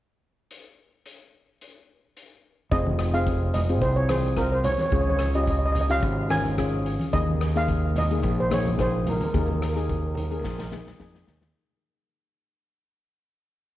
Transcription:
0.51 closed hi-hat
1.06 closed hi-hat
1.61 closed hi-hat
2.17 closed hi-hat
2.71 fingered electric bass F1, steel pan C4 F4 G#4 D#5, kick, closed hi-hat
2.87 high conga
2.99 cross-stick, closed hi-hat
3.14 steel pan C4 F4 G#4 F5, closed hi-hat
3.27 kick, closed hi-hat
3.54 steel pan D#5, closed hi-hat, low conga
3.69 steel pan C4 F4 G#4, closed hi-hat
3.81 fingered electric bass C2, steel pan C5, kick, closed hi-hat
3.96 steel pan C#5
4.09 steel pan C4 F4 G#4 C5, cross-stick, closed hi-hat, high conga
4.24 closed hi-hat
4.37 steel pan C4 F4 A#4, kick, cross-stick, closed hi-hat
4.52 steel pan C5
4.64 steel pan C#5, closed hi-hat, low conga
4.72 steel pan C#5
4.78 steel pan C#5, closed hi-hat, high conga
4.86 steel pan C#5
4.92 fingered electric bass C#2, steel pan C#4 F4 G#4 C#5, kick, closed hi-hat
5.01 steel pan C#5
5.07 steel pan C#5, high conga
5.17 steel pan C#5, cross-stick, closed hi-hat
5.34 steel pan C#4 F4 G4 D#5, closed hi-hat
5.44 steel pan D#5, kick, closed hi-hat
5.50 steel pan D#5
5.59 steel pan D#5
5.65 steel pan D#5
5.72 steel pan D#5, closed hi-hat, low conga
5.81 steel pan D#5
5.89 steel pan C#4 F4 G4 F5, closed hi-hat
6.02 fingered electric bass G#1, kick, closed hi-hat
6.29 steel pan C#4 F4 A#4 G#5, cross-stick, closed hi-hat, high conga
6.44 closed hi-hat, low conga
6.58 steel pan C#4 F4 G#4, kick, cross-stick, closed hi-hat
6.86 closed hi-hat
6.99 closed hi-hat, high conga
7.13 fingered electric bass D#2, steel pan A#3 D#4 G#4 D#5, kick, closed hi-hat
7.27 high conga
7.41 cross-stick, closed hi-hat
7.55 steel pan A#3 D#4 G#4 F5, closed hi-hat
7.68 kick, closed hi-hat
7.96 steel pan D#5, closed hi-hat, low conga
8.11 steel pan A#3 D#4 G#4, closed hi-hat
8.23 fingered electric bass A#1, kick, closed hi-hat
8.40 steel pan C5
8.51 steel pan A#3 D#4 G#4 C#5, cross-stick, closed hi-hat, high conga
8.65 closed hi-hat, low conga
8.78 steel pan A#3 D#4 G#4 C5, kick, cross-stick, closed hi-hat
9.06 steel pan A#4, closed hi-hat, low conga
9.17 steel pan A#4, high conga
9.21 steel pan A#4, closed hi-hat
9.30 steel pan A#4
9.34 fingered electric bass D#2, steel pan A#3 D#4 G#4 A#4, kick, closed hi-hat
9.46 steel pan A#4, high conga
9.55 steel pan A#4
9.61 steel pan A#4, cross-stick, closed hi-hat
9.69 steel pan A#4
9.75 steel pan A#3 D#4 G#4 A#4, closed hi-hat
9.84 steel pan A#4
9.89 steel pan A#4, kick, closed hi-hat
9.96 steel pan A#4
10.07 steel pan A#4
10.14 steel pan A#4, closed hi-hat, low conga
10.20 steel pan A#4
10.30 steel pan A#3 D#4 G#4 A#4, closed hi-hat
10.37 steel pan A#4
10.41 fingered electric bass A#1, steel pan A#4, kick, snare
10.50 steel pan A#4
10.58 steel pan A#4, snare
10.72 steel pan A#3 D#4 G#4, snare, high conga
10.86 snare, low conga
11.00 fingered electric bass F2, steel pan A#3 D#4 G#4, kick, snare
11.14 snare
11.27 fingered electric bass D#2, snare, low conga
11.42 snare, high conga

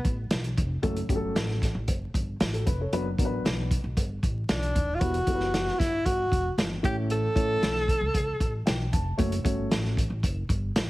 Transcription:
Already playing: tenor saxophone B3
0.05 upright bass A1, kick, closed hi-hat
0.31 upright bass B1, snare, closed hi-hat
0.44 closed hi-hat
0.57 upright bass F1, kick, closed hi-hat
0.82 upright bass F#1, upright piano F#3 A3 C#4 A4, kick, closed hi-hat
0.97 closed hi-hat
1.09 upright bass G1, upright piano F#3 A3 C#4 G4, kick, closed hi-hat
1.15 upright piano A4
1.35 upright bass A1, snare, closed hi-hat
1.50 snare
1.62 kick, snare, closed hi-hat
1.75 upright bass A1
1.88 upright bass F#1, kick, closed hi-hat
2.14 upright bass G1, kick, closed hi-hat
2.40 upright bass A1, snare, closed hi-hat
2.53 upright piano F#4 A4, closed hi-hat
2.66 upright bass F1, upright piano B4, kick, closed hi-hat
2.81 upright piano A4 C#5
2.93 upright bass F#1, upright piano F#3 B3 D4 B4, closed hi-hat
3.18 upright bass A1, upright piano F#3 B3 D4 A#4, kick, closed hi-hat
3.25 upright piano B4
3.45 upright bass B1, snare, closed hi-hat
3.71 kick, closed hi-hat
3.84 upright bass B1
3.97 upright bass G1, kick, closed hi-hat
4.23 upright bass A1, kick, closed hi-hat
4.49 upright bass B1, tenor saxophone D4, snare, closed hi-hat
4.63 closed hi-hat
4.76 upright bass D#1, kick, closed hi-hat
4.95 tenor saxophone F4
5.00 upright bass E1, upright piano G3 B3 E4 B4, tenor saxophone F#4, kick, closed hi-hat
5.14 closed hi-hat
5.27 upright bass F#1, upright piano G3 B3 E4 A4, kick, closed hi-hat
5.34 upright piano B4
5.40 snare
5.54 snare, closed hi-hat
5.67 snare
5.78 upright bass G1, tenor saxophone E4, kick, snare, closed hi-hat
6.06 upright bass G1, tenor saxophone F#4, kick, closed hi-hat
6.32 upright bass E1, kick, closed hi-hat
6.58 upright bass G1, snare, closed hi-hat
6.83 upright bass A1, upright piano A3 C#4 E4 C#5, tenor saxophone G4, kick, closed hi-hat
7.10 tenor saxophone A4, closed hi-hat
7.35 upright bass A1, upright piano A3 C#4 E4 C#5, kick, closed hi-hat
7.62 upright bass B1, snare, closed hi-hat
7.75 snare
7.88 kick, closed hi-hat
8.01 upright bass C#2
8.14 upright bass C#2, kick, closed hi-hat
8.40 upright bass A1, kick, closed hi-hat
8.66 upright bass B1, upright piano G5, snare, closed hi-hat
8.92 upright bass F1, upright piano A5, kick, closed hi-hat
9.17 upright bass F#1, upright piano A3 C#4 F#4 C#5, kick, closed hi-hat
9.32 closed hi-hat
9.44 upright bass G1, upright piano A3 C#4 F#4 C#5, kick, closed hi-hat
9.71 upright bass A1, snare, closed hi-hat
9.85 snare
9.97 kick, closed hi-hat
10.10 upright bass A1
10.23 upright bass F#1, kick, closed hi-hat
10.49 upright bass G1, kick, closed hi-hat
10.76 upright bass A1, snare, closed hi-hat

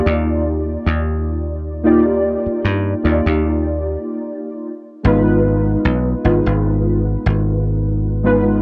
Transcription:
Already playing: synth keys A#3 D#4 F4 G4 D5
0.06 slap bass D#2
0.86 slap bass D#2
1.83 synth keys A#3 D#4 F4 G4 D5
2.46 muted slap bass stroke
2.65 slap bass G2
3.03 slap bass D#2, synth keys A#3 D#4 F4 G4 D5
3.26 slap bass D#2
5.03 slap bass G#1, synth keys G#3 B3 D#4 F4 B4
5.85 slap bass B1
6.24 slap bass G#1, synth keys G#3 B3 D#4 F4 B4
6.46 slap bass G#1
7.26 slap bass G#1
8.23 synth keys G#3 B3 D#4 F4 B4

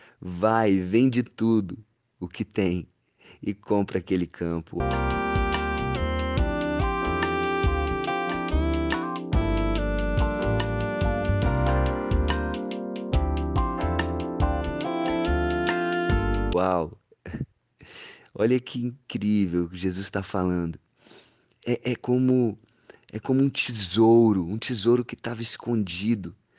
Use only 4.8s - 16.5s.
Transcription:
Already playing: upright bass C2, tine electric piano G3 A#3 C4 F4 A#4, clean electric guitar F4 A#4 C5, tenor saxophone G4
4.91 tine electric piano G3 A#3 C4 F4 A#4, cross-stick, closed hi-hat
5.10 upright bass D2, closed hi-hat
5.35 kick, closed hi-hat
5.52 clean electric guitar F4 A#4 C5, cross-stick, closed hi-hat
5.78 upright bass C2, closed hi-hat
5.95 tenor saxophone C4, closed hi-hat
5.99 upright bass D#2
6.19 closed hi-hat
6.36 upright bass D2, tine electric piano F3 C4 D4 E4 G4, tenor saxophone D4, kick, closed hi-hat
6.61 closed hi-hat
6.80 clean electric guitar F4 G4 C5, tenor saxophone G4, kick, closed hi-hat
7.01 tine electric piano C4 D4 E4 F4 A4, closed hi-hat
7.06 upright bass E2
7.22 cross-stick, closed hi-hat
7.43 closed hi-hat
7.63 upright bass D2, clean electric guitar F4 G4, kick, closed hi-hat
7.68 clean electric guitar C5
7.87 upright bass D3, closed hi-hat
8.04 clean electric guitar F4 G4, tenor saxophone G4, closed hi-hat
8.09 clean electric guitar C5
8.27 tine electric piano F3 C4 D4 E4 G4, closed hi-hat
8.32 muted upright bass stroke, cross-stick
8.48 tenor saxophone E4, closed hi-hat
8.52 upright bass D2
8.74 closed hi-hat
8.90 clean electric guitar F4 G4 C5, cross-stick, closed hi-hat
9.16 closed hi-hat
9.32 upright bass G1, tine electric piano F3 G3 A#3 D4 G4, tenor saxophone E4, kick, closed hi-hat
9.41 tine electric piano A4
9.57 closed hi-hat
9.75 tenor saxophone D4, closed hi-hat
9.99 closed hi-hat
10.17 clean electric guitar A#3 F4, kick, closed hi-hat
10.22 clean electric guitar A4
10.39 tine electric piano G3 A#3 D4 F4 G4, closed hi-hat
10.44 upright bass A1
10.60 cross-stick, closed hi-hat
10.80 closed hi-hat
11.01 upright bass G1, clean electric guitar A#3 F4, kick, closed hi-hat
11.06 clean electric guitar A4
11.25 upright bass G2, closed hi-hat
11.42 upright bass C2, tine electric piano G3 A#3 C4 F4 A#4, kick, closed hi-hat
11.46 clean electric guitar F4 A#4 C5
11.66 tine electric piano G3 A#3 C4 F4 C5, cross-stick, closed hi-hat
11.86 closed hi-hat
12.11 upright bass D2, kick, closed hi-hat
12.28 clean electric guitar F4 A#4 C5, cross-stick, closed hi-hat
12.54 closed hi-hat
12.71 closed hi-hat
12.96 closed hi-hat
13.12 upright bass D2, tine electric piano F3 C4 D4 E4 G4, kick, closed hi-hat
13.37 closed hi-hat
13.56 clean electric guitar F4 G4 C5, kick, closed hi-hat
13.78 tine electric piano C4 D4 E4 F4 A4, closed hi-hat
13.82 upright bass E2
13.99 cross-stick, closed hi-hat
14.20 closed hi-hat
14.40 upright bass D2, tenor saxophone D4, clean electric guitar F4 G4 C5, kick, closed hi-hat
14.64 upright bass D3, closed hi-hat
14.81 tenor saxophone E4, clean electric guitar F4, closed hi-hat
14.85 clean electric guitar G4 C5
15.04 tine electric piano F3 C4 D4 A4 E5, cross-stick, closed hi-hat
15.09 muted upright bass stroke
15.25 upright bass D2, tenor saxophone F4, closed hi-hat
15.50 closed hi-hat
15.67 clean electric guitar F4 G4 C5, cross-stick, closed hi-hat
15.92 closed hi-hat
16.09 upright bass G1, tine electric piano G3 A#3 D4 F4 A4, kick, closed hi-hat
16.34 closed hi-hat

